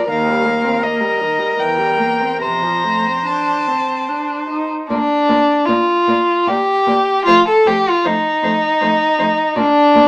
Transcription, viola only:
0.09 0.30 D#3 soft
0.29 0.47 G3 soft
0.46 0.66 A#3 soft
0.64 0.84 C4 soft
0.83 1.02 A#3 soft
1.01 1.22 G3 soft
1.20 1.40 D#3 soft
1.39 1.58 G3 soft
1.58 1.79 E3 soft
1.78 2.00 G3 soft
1.98 2.22 A#3 soft
2.20 2.40 C4 soft
2.40 2.64 C3 soft
2.62 2.85 F3 soft
2.84 3.07 A3 soft
3.06 3.25 C4 soft
3.25 3.68 D4 soft
3.67 4.10 C4 soft
4.08 4.49 D4 soft
4.49 4.89 D#4 soft
4.90 4.98 A#3 soft
5.28 5.36 A#3 soft
5.68 5.76 A#3 soft
6.08 6.16 A#3 soft
6.47 6.55 A#3 soft
6.87 6.95 A#3 soft
7.27 7.35 A3 soft
7.66 7.74 A3 soft
8.06 8.14 A3 soft
8.44 8.52 A3 soft
8.83 8.91 A3 soft
9.20 9.28 A3 soft
9.58 9.66 A#3 soft
9.96 10.04 A#3 soft

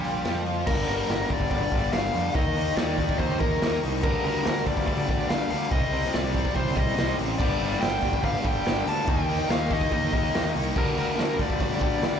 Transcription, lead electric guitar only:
0.00 0.42 G3 medium
0.67 0.86 A#4 medium
0.88 1.31 A#4 medium
1.30 1.50 D5 medium
1.51 1.93 D5 medium
1.93 2.35 F5 loud
2.35 2.76 D#5 loud
2.77 3.20 D5 loud
3.18 3.40 C5 medium
3.40 3.80 A#4 loud
4.03 4.24 A#4 loud
4.25 4.67 A#4 loud
4.67 4.85 D5 loud
4.87 5.31 D5 loud
5.29 5.49 F5 loud
5.51 5.71 F5 loud
5.72 6.15 D#5 loud
6.13 6.55 D5 medium
6.56 6.78 C5 loud
6.76 7.15 D#5 loud
7.38 7.82 D5 loud
7.81 8.24 G5 loud
8.25 8.44 F5 loud
8.47 8.89 G5 loud
8.88 9.09 A5 loud
9.09 9.50 G5 loud
9.51 9.72 F5 loud
9.72 10.52 D#5 loud
10.78 10.98 A#4 loud
10.99 11.41 A#4 medium
11.40 11.61 D5 loud
11.63 12.20 D5 loud

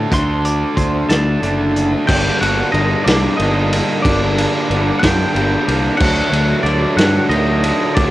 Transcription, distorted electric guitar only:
0.00 0.13 D4 medium
0.10 1.40 D3 medium
0.10 1.41 A3 medium
0.10 1.41 D4 medium
1.41 2.05 D3 medium
1.41 2.06 A3 loud
1.41 2.07 D4 medium
2.06 4.04 G2 medium
2.06 2.72 D3 medium
2.06 2.42 G3 medium
2.06 2.41 A#3 medium
2.06 2.40 D4 loud
2.40 2.74 G3 medium
2.40 2.74 A#3 medium
2.40 2.75 D4 medium
2.73 3.38 D3 medium
2.73 3.07 G3 medium
2.73 3.06 A#3 medium
2.73 3.06 D4 medium
3.06 3.39 G3 medium
3.06 3.40 A#3 medium
3.06 3.42 D4 medium
3.39 4.04 D3 medium
3.39 3.73 G3 medium
3.39 3.73 A#3 medium
3.39 3.72 D4 loud
3.73 4.06 G3 medium
3.73 4.06 A#3 medium
3.73 4.07 D4 medium
4.05 4.70 G2 medium
4.05 4.68 D3 medium
4.05 4.38 G3 loud
4.05 4.37 A#3 medium
4.05 4.37 D4 medium
4.37 4.69 G3 medium
4.37 4.70 A#3 medium
4.37 4.71 D4 medium
4.70 5.30 D3 medium
4.70 5.03 G3 medium
4.70 5.02 A#3 medium
4.70 5.00 D4 medium
5.01 5.32 G3 medium
5.01 5.33 A#3 medium
5.01 5.34 D4 medium
5.32 5.96 D3 medium
5.32 5.67 G3 medium
5.32 5.65 A#3 medium
5.32 5.65 D4 loud
5.65 5.99 G3 medium
5.65 5.98 A#3 medium
5.65 6.00 D4 medium
5.97 6.64 D3 medium
5.97 6.33 F#3 medium
5.97 6.33 A3 medium
5.97 6.30 D4 loud
6.31 6.65 F#3 medium
6.31 6.66 A3 medium
6.31 6.66 D4 medium
6.65 7.29 D3 medium
6.65 6.98 F#3 medium
6.65 6.98 A3 medium
6.65 6.97 D4 medium
6.97 7.30 F#3 medium
6.97 7.31 A3 medium
6.97 7.33 D4 medium
7.30 7.95 D3 medium
7.30 7.64 F#3 loud
7.30 7.63 A3 medium
7.30 7.62 D4 medium
7.63 7.96 F#3 medium
7.63 7.96 A3 medium
7.63 7.98 D4 medium
7.96 8.11 D3 medium
7.96 8.11 F#3 loud
7.96 8.11 A3 loud
7.96 8.11 D4 loud

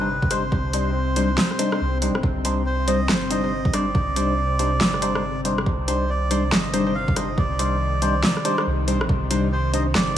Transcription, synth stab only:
0.01 0.09 G3 medium
0.01 0.09 D4 medium
0.01 0.09 D#4 medium
0.01 0.09 C5 medium
0.31 0.43 G3 medium
0.31 0.43 D4 medium
0.31 0.43 D#4 medium
0.31 0.43 C5 medium
0.74 0.91 G3 medium
0.74 0.91 D4 medium
0.74 0.91 D#4 medium
0.74 0.91 C5 medium
1.16 1.29 G3 loud
1.16 1.29 D4 medium
1.16 1.29 D#4 medium
1.16 1.29 C5 loud
1.59 1.70 G3 loud
1.59 1.70 D4 medium
1.59 1.70 D#4 medium
1.59 1.70 C5 loud
1.72 1.80 G3 medium
1.72 1.80 D4 medium
1.72 1.80 D#4 medium
1.72 1.80 C5 medium
2.02 2.15 G3 medium
2.02 2.15 D4 medium
2.02 2.15 D#4 medium
2.02 2.15 C5 medium
2.45 2.62 G3 medium
2.45 2.62 D4 medium
2.45 2.62 D#4 medium
2.45 2.62 C5 medium
2.88 3.00 G3 medium
2.88 3.00 D4 medium
2.88 3.00 D#4 medium
2.88 3.00 C5 loud
3.31 3.42 G3 loud
3.31 3.42 D4 medium
3.31 3.42 D#4 medium
3.31 3.42 C5 loud
3.44 3.52 G3 medium
3.44 3.52 D4 medium
3.44 3.52 D#4 medium
3.44 3.52 C5 medium
3.73 3.86 G3 medium
3.73 3.86 D4 medium
3.73 3.86 D#4 medium
3.73 3.86 C5 medium
4.16 4.34 G3 medium
4.16 4.34 D4 medium
4.16 4.34 D#4 medium
4.16 4.34 C5 medium
4.59 4.72 G3 loud
4.59 4.72 D4 medium
4.59 4.72 D#4 medium
4.59 4.72 C5 loud
5.02 5.13 G3 loud
5.02 5.13 D4 medium
5.02 5.13 D#4 medium
5.02 5.13 C5 loud
5.15 5.23 G3 medium
5.15 5.23 D4 medium
5.15 5.23 D#4 medium
5.15 5.23 C5 medium
5.45 5.57 G3 medium
5.45 5.58 D4 medium
5.45 5.58 D#4 medium
5.45 5.58 C5 medium
5.88 6.05 G3 medium
5.88 6.05 D4 medium
5.88 6.05 D#4 medium
5.88 6.05 C5 medium
6.31 6.43 G3 loud
6.31 6.43 D4 medium
6.31 6.43 D#4 medium
6.31 6.43 C5 loud
6.74 6.85 G3 medium
6.74 6.85 D4 loud
6.74 6.85 D#4 medium
6.74 6.85 C5 loud
6.87 6.95 G3 medium
6.87 6.95 D4 medium
6.87 6.95 D#4 medium
6.87 6.95 C5 medium
7.16 7.29 G3 medium
7.16 7.29 D4 medium
7.16 7.29 D#4 medium
7.16 7.29 C5 medium
7.59 7.77 G3 medium
7.59 7.77 D4 medium
7.59 7.77 D#4 medium
7.59 7.77 C5 medium
8.02 8.15 G3 loud
8.02 8.15 D4 medium
8.02 8.15 D#4 medium
8.02 8.15 C5 loud
8.45 8.56 G3 loud
8.45 8.56 D4 medium
8.45 8.56 D#4 loud
8.45 8.56 C5 loud
8.58 8.66 G3 medium
8.58 8.66 D4 medium
8.58 8.66 D#4 medium
8.58 8.66 C5 medium
8.88 9.00 G3 medium
8.88 9.00 D4 medium
8.88 9.00 D#4 medium
8.88 9.00 C5 medium
9.31 9.48 G3 medium
9.31 9.48 D4 medium
9.31 9.48 D#4 medium
9.31 9.48 C5 medium
9.73 9.86 G3 loud
9.73 9.86 D4 medium
9.73 9.86 D#4 medium
9.73 9.86 C5 loud

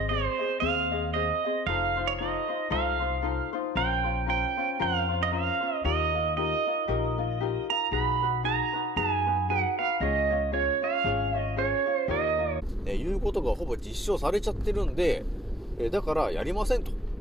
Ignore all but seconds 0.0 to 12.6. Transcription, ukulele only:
0.09 0.40 C4 medium
0.09 0.39 G#4 medium
0.09 0.40 C5 soft
0.09 0.38 D#5 medium
0.39 0.60 C4 soft
0.39 0.61 G#4 soft
0.39 0.62 D#5 soft
0.61 0.92 C4 medium
0.61 0.91 G#4 medium
0.61 0.91 C5 medium
0.61 0.90 D#5 medium
0.92 1.14 C4 soft
0.92 1.14 G#4 soft
0.92 1.14 D#5 soft
1.14 1.45 C4 medium
1.14 1.45 G#4 medium
1.14 1.44 C5 medium
1.14 1.43 D#5 medium
1.45 1.68 C4 soft
1.45 1.68 G#4 soft
1.45 1.67 D#5 medium
1.68 1.98 D#4 medium
1.68 1.97 F4 medium
1.68 1.97 A4 medium
1.68 1.96 C5 medium
1.97 2.19 D#4 soft
1.97 2.20 F4 soft
1.97 2.19 C5 soft
2.20 2.49 D#4 medium
2.20 2.48 F4 medium
2.20 2.49 A4 medium
2.20 2.47 C5 medium
2.48 2.70 D#4 soft
2.48 2.70 F4 soft
2.48 2.70 C5 soft
2.70 3.01 D#4 medium
2.70 3.00 F4 medium
2.70 3.00 A4 medium
2.70 2.99 C5 medium
3.00 3.22 D#4 soft
3.00 3.22 F4 soft
3.00 3.23 C5 soft
3.22 3.53 D#4 medium
3.22 3.53 F4 medium
3.22 3.52 A4 medium
3.22 3.52 C5 medium
3.53 3.76 D#4 soft
3.53 3.75 F4 medium
3.53 3.75 C5 medium
3.76 4.05 C#4 medium
3.76 4.04 F4 medium
3.76 4.05 A#4 medium
3.76 4.03 C5 medium
4.04 4.26 C#4 soft
4.04 4.27 F4 soft
4.04 4.27 C5 soft
4.26 4.57 C#4 medium
4.26 4.57 F4 medium
4.26 4.57 A#4 medium
4.26 4.56 C5 medium
4.57 4.78 C#4 soft
4.57 4.79 F4 soft
4.57 4.79 C5 soft
4.79 5.09 C#4 medium
4.79 5.09 F4 medium
4.79 5.09 A#4 medium
4.79 5.08 C5 medium
5.09 5.31 C#4 soft
5.09 5.32 F4 soft
5.09 5.32 C5 soft
5.31 5.62 C#4 medium
5.31 5.61 F4 medium
5.31 5.61 A#4 medium
5.31 5.59 C5 medium
5.61 5.84 C#4 soft
5.61 5.84 F4 soft
5.61 5.83 C5 soft
5.84 6.14 D#4 medium
5.84 6.14 F4 medium
5.84 6.13 G4 medium
5.84 6.13 A#4 medium
6.14 6.36 D#4 soft
6.14 6.37 F4 soft
6.14 6.36 A#4 soft
6.37 6.66 D#4 medium
6.37 6.66 F4 medium
6.37 6.66 G4 medium
6.37 6.65 A#4 medium
6.66 6.87 D#4 soft
6.66 6.87 F4 soft
6.66 6.87 A#4 soft
6.88 7.18 D#4 medium
6.88 7.17 F4 medium
6.88 7.17 G4 medium
6.88 7.16 A#4 medium
7.18 7.40 D#4 soft
7.18 7.40 F4 soft
7.18 7.40 A#4 soft
7.40 7.70 D#4 medium
7.40 7.70 F4 medium
7.40 7.70 G4 medium
7.40 7.69 A#4 medium
7.70 7.91 D#4 soft
7.70 7.92 F4 soft
7.70 7.91 A#4 soft
7.92 8.22 D#4 medium
7.92 8.22 F#4 medium
7.92 8.22 G#4 medium
7.92 8.21 B4 medium
8.22 8.43 D#4 soft
8.22 8.43 F#4 soft
8.22 8.44 B4 medium
8.43 8.74 D#4 medium
8.43 8.73 F#4 medium
8.43 8.73 G#4 medium
8.43 8.72 B4 medium
8.73 8.96 D#4 soft
8.73 8.96 F#4 soft
8.73 8.96 B4 soft
8.96 9.26 D#4 medium
8.96 9.26 F#4 medium
8.96 9.26 G#4 medium
8.96 9.25 B4 medium
9.26 9.48 D#4 soft
9.26 9.49 F#4 soft
9.26 9.49 B4 soft
9.49 9.78 D#4 medium
9.49 9.78 F#4 medium
9.49 9.78 G#4 medium
9.49 9.77 B4 medium
9.79 10.02 D#4 soft
9.79 10.01 F#4 soft
9.79 10.01 B4 medium
10.01 10.31 C#4 medium
10.01 10.30 F4 medium
10.01 10.30 G#4 medium
10.01 10.29 C#5 medium
10.30 10.52 C#4 soft
10.30 10.52 F4 soft
10.30 10.53 C#5 soft
10.52 10.82 C#4 medium
10.52 10.82 F4 medium
10.52 10.82 G#4 medium
10.52 10.81 C#5 medium
10.82 11.04 C#4 soft
10.82 11.04 F4 soft
10.82 11.04 C#5 soft
11.05 11.34 C#4 medium
11.05 11.34 F4 medium
11.05 11.34 G#4 medium
11.05 11.33 C#5 medium
11.34 11.56 C#4 soft
11.34 11.57 F4 soft
11.34 11.57 C#5 medium
11.56 11.86 C#4 medium
11.56 11.86 F4 medium
11.56 11.86 G#4 soft
11.56 11.85 C#5 medium
11.86 12.08 C#4 soft
11.86 12.08 F4 soft
11.86 12.08 C#5 soft
12.08 12.38 D#4 medium
12.08 12.39 F4 medium
12.08 12.38 G4 medium
12.08 12.37 A#4 medium
12.38 12.61 D#4 soft
12.38 12.61 F4 soft
12.38 12.60 A#4 medium

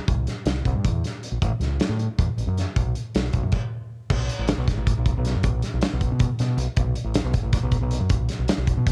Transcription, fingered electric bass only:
0.08 0.26 C2 medium
0.46 0.63 C2 medium
0.65 0.74 C2 medium
0.75 0.84 G2 medium
0.85 1.02 E2 medium
1.32 1.41 A#1 medium
1.42 1.51 A1 medium
1.60 1.78 C#2 medium
1.89 2.07 A2 medium
2.18 2.27 E2 medium
2.37 2.46 A1 medium
2.47 2.64 F#2 medium
2.76 2.93 B1 medium
3.15 3.32 B1 medium
3.34 3.42 B1 medium
3.43 3.52 F#2 medium
4.10 4.28 B1 medium
4.39 4.56 A1 medium
4.58 4.66 B1 medium
4.77 4.94 A1 medium
4.97 5.14 B1 medium
5.17 5.33 B1 medium
5.36 5.43 F#2 medium
5.44 5.61 B1 medium
5.74 5.82 B1 medium
5.93 6.10 B1 medium
6.12 6.28 B2 medium
6.40 6.57 B2 medium
6.57 6.66 B1 loud
6.77 6.94 B1 loud
7.04 7.22 A1 medium
7.24 7.33 B1 loud
7.43 7.61 A1 medium
7.63 7.80 B1 medium
7.81 7.99 B1 medium
8.00 8.09 F#2 medium
8.10 8.28 B1 medium
8.39 8.48 B1 medium
8.58 8.75 B1 medium
8.77 8.91 B2 medium

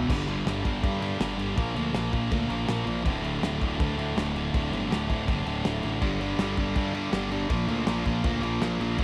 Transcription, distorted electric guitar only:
0.09 0.26 G2 medium
0.09 0.27 D3 loud
0.09 0.27 G3 medium
0.27 0.45 G2 medium
0.27 0.46 D3 medium
0.27 0.46 G3 medium
0.46 0.62 G2 medium
0.46 0.63 D3 medium
0.46 0.64 G3 medium
0.64 0.81 G2 medium
0.64 0.81 D3 loud
0.64 0.81 G3 loud
0.82 1.00 G2 medium
0.82 1.00 D3 loud
0.82 1.01 G3 loud
1.01 1.17 G2 medium
1.01 1.18 D3 medium
1.01 1.19 G3 loud
1.19 1.36 G2 medium
1.19 1.37 D3 medium
1.19 1.38 G3 loud
1.38 1.56 G2 medium
1.38 1.56 D3 medium
1.38 1.56 G3 loud
1.57 1.74 A#2 loud
1.57 1.75 F3 loud
1.57 1.74 A#3 loud
1.75 1.93 A#2 medium
1.75 1.94 F3 medium
1.75 1.94 A#3 loud
1.94 2.11 A#2 medium
1.94 2.12 F3 medium
1.94 2.12 A#3 medium
2.12 2.30 A#2 medium
2.12 2.32 F3 medium
2.12 2.32 A#3 loud
2.31 2.48 A#2 loud
2.31 2.49 F3 loud
2.31 2.49 A#3 loud
2.49 2.65 A#2 medium
2.49 2.67 F3 loud
2.49 2.66 A#3 loud
2.67 2.84 A#2 medium
2.67 2.86 F3 medium
2.67 2.85 A#3 loud
2.86 3.04 A#2 medium
2.86 3.05 F3 medium
2.86 3.04 A#3 medium
3.04 3.22 D2 medium
3.04 3.22 A2 loud
3.04 3.23 D3 loud
3.22 3.40 D2 loud
3.22 3.41 A2 loud
3.22 3.42 D3 loud
3.41 3.59 D2 medium
3.41 3.59 A2 medium
3.41 3.61 D3 loud
3.60 3.77 D2 medium
3.60 3.78 A2 medium
3.60 3.78 D3 loud
3.78 3.96 D2 loud
3.78 3.96 A2 loud
3.78 3.97 D3 loud
3.97 4.15 D2 medium
3.97 4.16 A2 medium
3.97 4.16 D3 medium
4.16 4.34 D2 medium
4.16 4.34 A2 loud
4.16 4.35 D3 loud
4.35 4.52 D2 loud
4.35 4.52 A2 medium
4.35 4.53 D3 loud
4.54 4.70 D2 medium
4.54 4.70 A2 loud
4.54 4.71 D3 loud
4.72 4.88 D2 loud
4.72 4.89 A2 medium
4.72 4.89 D3 medium
4.89 5.08 D2 medium
4.89 5.08 A2 medium
4.89 5.09 D3 medium
5.09 5.26 D2 medium
5.09 5.27 A2 loud
5.09 5.28 D3 loud
5.27 5.45 D2 medium
5.27 5.45 A2 loud
5.27 5.46 D3 loud
5.46 5.63 D2 medium
5.46 5.65 A2 medium
5.46 5.65 D3 medium
5.64 5.82 D2 medium
5.64 5.83 A2 medium
5.64 5.84 D3 loud
5.84 6.01 D2 medium
5.84 6.01 A2 medium
5.84 6.01 D3 loud
6.02 6.19 G2 medium
6.02 6.20 D3 loud
6.02 6.20 G3 loud
6.20 6.39 G2 medium
6.20 6.39 D3 loud
6.20 6.39 G3 loud
6.40 6.57 G2 medium
6.40 6.57 D3 medium
6.40 6.58 G3 medium
6.58 6.75 G2 medium
6.58 6.75 D3 medium
6.58 6.75 G3 medium
6.76 6.92 G2 loud
6.76 6.92 D3 loud
6.76 6.94 G3 loud
6.94 7.11 G2 medium
6.94 7.11 D3 loud
6.94 7.12 G3 loud
7.12 7.30 G2 medium
7.12 7.30 D3 medium
7.12 7.31 G3 loud
7.31 7.48 G2 medium
7.31 7.49 D3 loud
7.31 7.49 G3 loud
7.49 7.67 A#2 loud
7.49 7.68 F3 loud
7.49 7.68 A#3 loud
7.68 7.85 A#2 loud
7.68 7.86 F3 loud
7.68 7.85 A#3 loud
7.86 8.04 A#2 medium
7.86 8.06 F3 medium
7.86 8.05 A#3 loud
8.05 8.23 A#2 loud
8.05 8.24 F3 loud
8.05 8.24 A#3 medium
8.24 8.40 A#2 loud
8.24 8.41 F3 medium
8.24 8.42 A#3 loud
8.41 8.60 A#2 medium
8.41 8.61 F3 medium
8.41 8.61 A#3 loud
8.62 8.79 A#2 medium
8.62 8.80 F3 loud
8.62 8.80 A#3 loud
8.80 8.97 A#2 medium
8.80 8.98 F3 loud
8.80 8.98 A#3 medium
8.98 9.03 D2 loud
8.98 9.03 A2 loud
8.98 9.03 D3 loud

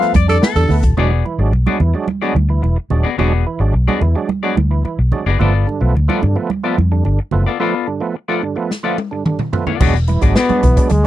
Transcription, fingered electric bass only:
0.14 0.39 F2 medium
0.56 0.68 E2 loud
0.69 0.82 D2 medium
0.83 0.96 D#1 loud
0.97 1.21 E1 loud
1.38 1.51 G#1 medium
1.52 1.64 B1 medium
1.80 1.92 E2 medium
2.35 2.59 D2 medium
2.63 2.75 E1 medium
2.91 3.03 D#1 medium
3.18 3.43 E1 medium
3.60 3.72 G#1 medium
3.74 3.86 B1 medium
4.01 4.14 E2 loud
4.57 4.81 D2 medium
4.85 muted fingered electric bass stroke soft
4.99 5.11 B1 medium
5.26 5.38 F#1 medium
5.40 5.64 G1 loud
5.81 5.93 B1 medium
5.95 6.07 D2 loud
6.23 6.35 G2 loud
6.78 7.02 F2 medium
7.05 7.18 G1 loud
7.33 7.45 F#1 medium
9.81 10.17 E1 loud
10.22 10.34 G#1 loud
10.50 muted fingered electric bass stroke medium
10.63 10.76 B1 loud
10.91 11.03 D2 loud

